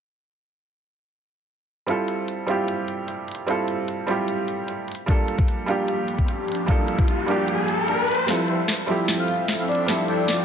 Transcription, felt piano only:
1.86 G3 C4 E4 F4 A4
2.46 G3 C4 E4 F4 G4
3.46 G3 C4 E4 F4 A4
4.07 G3 C4 E4 F4 G4
5.06 G3 A#3 D4 F4
5.10 A4
5.66 G3 A#3 D4 F4
5.70 G4
6.66 G3 A#3 D4 F4
6.70 A4
7.26 G3 A#3 D4 F4
7.30 G4
8.26 G3 C4 E4 F4
8.30 A4
8.86 F3 G3 C4 E4 G4
9.86 F3 G3 C4 E4 A4

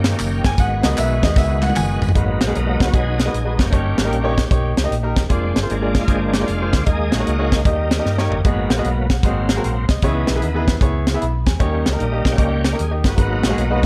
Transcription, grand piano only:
0.38 G5
0.46 G#5
0.60 F#5
0.83 F#3 A#3 B3 D#5
0.98 E5
1.24 D#5
1.37 E5
1.63 F#5
1.76 G#5
2.16 G#2 G#3 D#4 F#4 B4
2.47 G#3 D#4 F#4 G#4
2.67 G#3 D#4 F#4 A#4
2.94 G#3 D#4 F#4 G#4
3.25 G#3 D#4 F#4 B4
3.45 G#3 D#4 F#4 B4
3.72 G2 A#3 D#4 G4 C#5
4.04 A#3 D#4 G4 A#4
4.23 A#3 D#4 G4 C#5
4.50 A#3 D#4 G4 C#5
4.83 A#3 D#4 G4 D#5
5.03 A#3 D#4 G4 A#4
5.29 A#3 F4 G#4 D5
5.62 A#3 F4 G#4 C5
5.82 A#3 F4 G#4 D5
6.08 A#3 F4 G#4 C5
6.40 A#3 F4 G#4 D5
6.61 A#3 F4 G#4 C5
6.86 D#3 A#3 D#4 G#4 D#5
7.19 A#3 D#4 G#4 C#5
7.38 A#3 D#4 G#4 C#5
7.65 D#3 A#3 D#4 G4 D#5
7.99 A#3 D#4 G4 D#5
8.18 A#3 D#4 G4 C#5
8.45 G#2 B3 F#4 G#4 D#5
8.78 B3 F#4 G#4 D#5
8.85 B5
9.11 F#5
9.24 G#2 C4 F#4 G#4 D#5
9.56 C4 F#4 G#4 A#4
9.64 C6
9.90 D#5
10.03 C#3 B3 E4 G#4 C#5
10.35 B3 E4 G#4 B4
10.54 B3 E4 G#4 B4
10.81 B3 E4 G#4 C#5
11.14 B3 E4 G#4 E5
11.21 B5
11.46 G#5
11.60 D#3 A#3 D#4 G4 C#5
11.92 A#3 D#4 G4 A#4
12.12 A#3 D#4 G4 D#5
12.38 A#3 D#4 G4 D#5
12.72 A#3 D#4 G4 A#4
12.91 A#3 D#4 G4 D#5
13.17 G#2 G#3 D#4 F#4 B4
13.49 G#3 D#4 F#4 G#4
13.70 G#3 D#4 F#4 B4

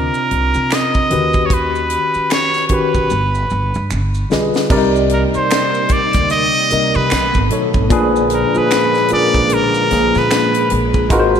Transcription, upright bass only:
0.31 C2
0.55 C3
1.11 D#2
2.15 muted upright bass stroke
2.70 muted upright bass stroke
2.95 B1
3.11 G1
3.51 G1
3.76 G2
3.91 G1
4.31 B1
4.71 C2
5.36 muted upright bass stroke
5.90 muted upright bass stroke
6.15 D2
6.71 C2
6.96 C3
7.11 B1
7.36 G#1
7.75 G#1
7.91 A#1
8.56 muted upright bass stroke
9.12 muted upright bass stroke
9.35 B1
9.91 A#1
10.16 A#2
10.72 A#1
11.11 G#1

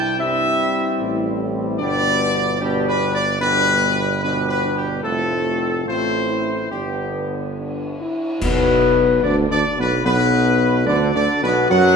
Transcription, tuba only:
Already playing: C2
0.99 A1
1.80 G1
5.04 F1
5.87 A1
6.71 G1
8.42 B1
9.23 D2
9.50 D2
9.78 B1
10.05 B1
10.87 D2
11.15 D2
11.43 B1
11.71 F#2

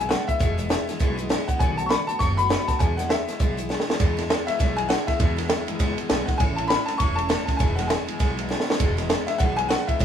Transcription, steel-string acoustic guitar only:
0.00 E3 B3
0.09 E3 G#3 B3 E4
0.27 E3 G#3 B3 E4
0.39 E2 B2 E3 G#3 B3 E4
0.58 E3 G#3 B3 E4
0.69 E3 G#3 B3 E4
0.87 E3 G#3 B3 E4
0.99 E2 B2 E3 G#3 B3 E4
1.17 E3 G#3 B3 E4
1.29 E3 G#3 B3 E4
1.48 E3 G#3 B3 E4
1.60 B2 D#3 A3 B3 F#4
1.78 A3 B3 F#4
1.90 D#3 A3 B3 F#4
2.08 A3 B3 F#4
2.20 B2 D#3 A3 B3 F#4
2.38 A3 B3 F#4
2.49 D#3 A3 B3 F#4
2.67 A3 B3 F#4
2.79 E2 B2 E3 G#3 B3 E4
2.98 E3 G#3 B3 E4
3.09 E3 G#3 B3 E4
3.28 E3 G#3 B3 E4
3.39 E2 B2 E3 G#3 B3 E4
3.57 E3 G#3 B3 E4
3.69 E3 G#3 B3 E4
3.87 E3 G#3 B3 E4
4.00 E2 B2 E3 G#3 B3 E4
4.17 E3 G#3 B3 E4
4.29 E3 G#3 B3 E4
4.47 E3 G#3 B3 E4
4.59 E2 B2 E3 G#3 B3 E4
4.76 E3 G#3 B3 E4
4.89 E3 G#3 B3 E4
5.07 E3 G#3 B3 E4
5.19 E2 B2 E3 G#3 B3 E4
5.37 E3 G#3 B3 E4
5.48 E3 G#3 B3 E4
5.67 E3 G#3 B3 E4
5.79 E2 B2 E3 G#3 B3 E4
5.97 E3 G#3 B3 E4
6.09 E3 G#3 B3 E4
6.27 E3 G#3 B3 E4
6.39 A2 E3 A3 C#4 E4
6.57 A3 C#4 E4
6.69 E3 A3 C#4 E4
6.87 A3 C#4 E4
7.00 A2 E3 A3 C#4 E4
7.18 A3 C#4 E4
7.29 E3 A3 C#4 E4
7.47 A3 C#4 E4
7.59 E2 B2 E3 G#3 B3 E4
7.77 E3 G#3 B3 E4
7.89 E3 G#3 B3 E4
8.07 E3 G#3 B3 E4
8.19 E2 B2 E3 G#3 B3 E4
8.37 E3 G#3 B3 E4
8.49 E3 G#3 B3 E4
8.67 E3 G#3 B3 E4
8.79 E2 B2 E3 G#3 B3 E4
8.97 E3 G#3 B3 E4
9.09 E3 G#3 B3 E4
9.27 E3 G#3 B3 E4
9.39 E2 B2 E3 G#3 B3 E4
9.57 E3 G#3 B3 E4
9.69 E3 G#3 B3 E4
9.87 E3 G#3 B3 E4
9.99 E2 B2 E3 G#3 B3

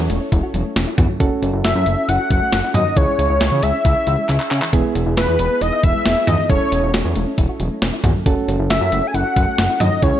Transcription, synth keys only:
Already playing: C#4 E4 A4
1.20 C#4 F#4 A4
2.97 C#4 E4 G#4
4.73 B3 E4 G#4
6.06 B3 E4 G#4
6.50 C#4 E4 A4
8.26 C#4 F#4 A4
10.02 C#4 E4 G#4

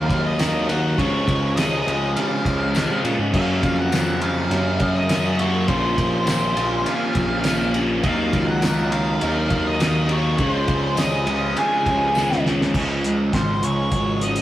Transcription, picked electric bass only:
0.10 D#2
0.98 C#2
1.27 C#2
1.87 C#2
2.45 C#2
2.90 C3
3.04 A#2
3.19 G#2
3.33 F#2
3.64 F2
4.51 F#2
4.81 F#2
5.68 A#1
5.98 A#1
6.56 A#1
7.15 A#1
8.04 D#2
8.33 C#2
9.23 D#2
9.51 D#2
10.39 C#2
10.69 C#2
11.27 C#2
11.86 C#2
12.75 C#2
13.34 G#1
13.62 C#2
13.92 G#1

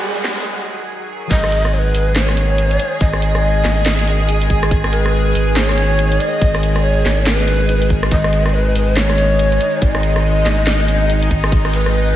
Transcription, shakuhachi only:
1.31 D#5
1.74 C#5
1.78 B4
2.16 C#5
3.01 D#5
4.92 B4
5.56 C#5
6.20 D#5
6.84 C#5
7.26 A#4
7.37 B4
8.12 D#5
8.54 B4
8.97 C#5
9.82 D#5
11.74 B4

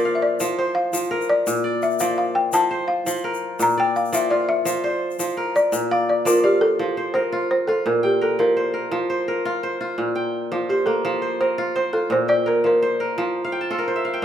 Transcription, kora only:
Already playing: A#2 F3 A#4 D5
0.05 F5
0.40 F3
0.59 C5
0.93 F3
1.11 A#4
1.47 A#2
1.64 D5
2.01 F3 D5
2.53 F3
2.71 C5
3.06 F3
3.24 A#4
3.59 A#2
3.78 D5
4.13 F3 D5
4.31 F4
4.65 F3
4.84 C5
5.19 F3
5.37 A#4
5.72 A#2
5.91 D5
6.25 F3 D5
6.44 F5
6.79 F3
6.97 C5
7.15 A#4
7.32 F4
7.68 F4
7.86 A#2
8.03 G5
8.21 A#4
8.39 F3
8.57 C5
8.74 A#4
8.91 F3
9.10 C5
9.28 A#4
9.45 F4
9.63 C5
9.81 F4
9.98 A#2
10.15 G5
10.52 F3
10.70 C5
10.86 A#3
11.05 F3
11.22 C5
11.40 A#4
11.58 F4
11.76 C5
11.93 F4
12.10 A#2
12.28 G5
12.46 A#4
12.64 F3
12.82 C5
13.00 A#4
13.18 F3
13.45 F5
13.52 G5
13.61 A5
13.71 F4 A4
13.78 A#4
13.88 C5
13.96 E5
14.05 F5
14.14 G5

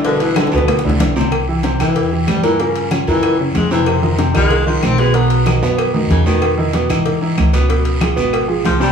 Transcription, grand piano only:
0.06 B2 B3 B4
0.37 D3 D4 E4
0.53 B2 B3 B4
0.85 D3 D4 E4
1.00 D3 D4 E4
1.16 C3 C4 C5
1.48 E3 E4 G4
1.64 C3 C4 C5
1.80 E3 E4 G4
2.12 E3 E4 G4
2.43 A#2 A#3 A#4
2.60 A#2 A#3 A#4
2.91 C#3 C#4 F4
3.07 A#2 A#3 A#4
3.39 C#3 C#4 E4
3.71 C3 C4 C5
4.03 D#3 D#4 F4
4.18 C3 C4 C5
4.34 D#3 D#4 F4
4.66 D#3 D#4 F4
4.99 B2 B3 B4
5.15 B2 B3 B4
5.46 D#3 D#4 F#4
5.62 B2 B3 B4
5.94 D#3 D#4 F#4
6.26 B2 B3 B4
6.58 D#3 D#4 E4
6.74 B2 B3 B4
6.89 E3 D#4 E4
7.22 E3 D#4 E4
7.53 B2 B3 B4
7.69 B2 B3 B4
8.01 F3 F4 G#4
8.16 B2 B3 B4
8.48 F3 F4 G#4
8.80 C3 C4 C5

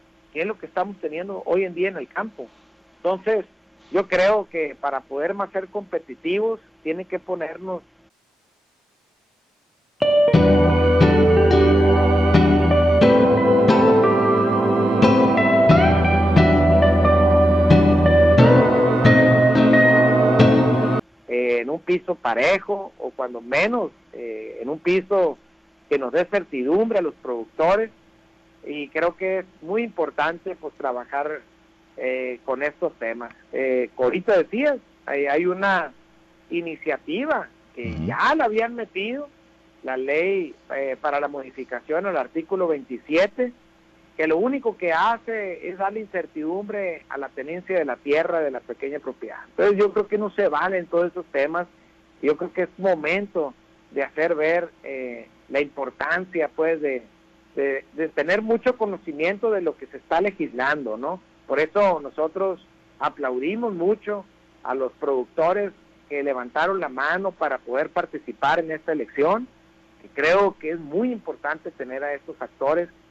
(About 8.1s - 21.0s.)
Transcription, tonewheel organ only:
10.34 E2 G3 B3 D4 F#5
13.02 A2 G3 B3 C4 E4
15.71 E2 F#3 G3 B3 D4
18.38 B2 A3 C4 D#4 F#4

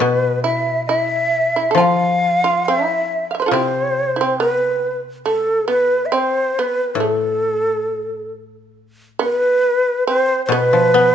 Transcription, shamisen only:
0.01 B3
0.44 E4
0.89 E4
1.56 E4
1.71 A4
1.77 F4
2.44 F4
2.68 E4
3.31 E5 F5
3.40 B4 C5
3.46 F4 A4
3.52 C4 E4
4.16 E4
4.21 C4
4.40 B3
5.26 A3
5.68 B3
6.12 C4
6.59 B3
7.00 A3
9.19 B3
10.07 C4
10.52 B3

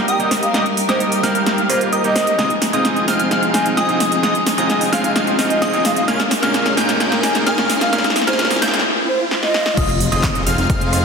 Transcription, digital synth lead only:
0.08 D#6
0.54 D#6
0.89 D#6
1.23 F6
1.35 F6
1.46 F6
1.93 D#6
2.39 D#6
2.73 D#6
3.08 F6
3.20 F6
3.31 F6
3.77 D#6
4.23 D#6
4.58 D#6
4.93 F6
5.04 F6
5.16 F6
5.62 D#6
6.08 F6
6.43 F6
6.77 G6
6.89 G6
7.00 G6
7.46 F6
7.93 F6
8.27 F6
8.62 G6
8.73 G6
9.77 D#6
10.12 D#6
10.46 F6
10.58 F6
10.70 F6

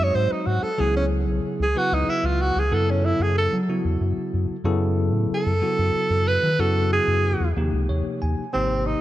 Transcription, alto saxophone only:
0.03 C#5
0.15 C5
0.31 D#4
0.46 F#4
0.63 A4
0.80 G#4
0.96 C#4
1.63 G#4
1.78 F#4
1.94 D#4
2.09 E4
2.26 F4
2.41 F#4
2.59 G#4
2.73 A4
2.90 C#4
3.05 E4
3.22 G#4
3.38 A4
5.34 A4
6.28 B4
6.60 A4
6.93 G#4
8.53 C4
8.86 D#4

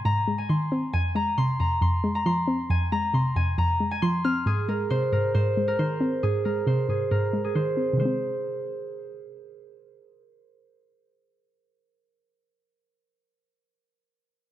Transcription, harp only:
Already playing: G#5 C6
0.05 A#5
0.38 G#5
0.49 C6
0.93 G#5
1.16 A#5
1.38 C6
1.60 A#5
1.82 C6
2.15 A#5
2.26 C6
2.70 G#5
2.92 A#5
3.14 C6
3.36 G#5
3.58 A#5
3.91 G#5
4.02 C6
4.24 F6
4.47 G#4
4.69 A#4
4.90 C5
5.13 A#4
5.34 C5
5.68 A#4
5.79 C5
6.23 G#4
6.45 A#4
6.67 C5
6.89 G#4
7.11 A#4
7.44 G#4
7.55 C5
7.99 C5

